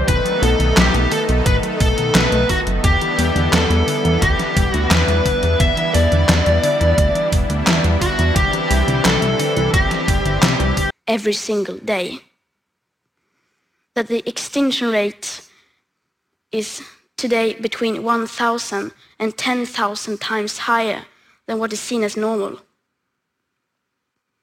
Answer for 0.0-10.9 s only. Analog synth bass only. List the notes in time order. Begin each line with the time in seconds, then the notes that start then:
0.08 B1
0.42 B1
0.60 B1
0.77 B1
0.94 B1
1.29 B1
1.46 A1
1.81 B1
1.98 B1
2.15 B1
2.32 B1
2.67 F#1
2.84 E2
3.18 E2
3.36 E2
3.53 E2
3.70 E2
4.05 E2
4.22 D2
4.57 E1
4.74 D2
4.91 E2
5.08 E2
5.43 E2
5.60 E2
5.95 E2
6.12 E2
6.29 E2
6.47 E2
6.81 E2
6.98 D2
7.33 E1
7.50 D2
7.67 E2
7.84 E2
8.19 E2
8.36 C2
8.71 C2
8.88 C2
9.05 C2
9.22 C2
9.57 C2
9.74 G1
10.08 G1
10.26 G1
10.43 C2
10.60 C2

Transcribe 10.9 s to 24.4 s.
every single day. That the extinction rate is today between 1,000 and 10,000 times higher than what is seen as normal.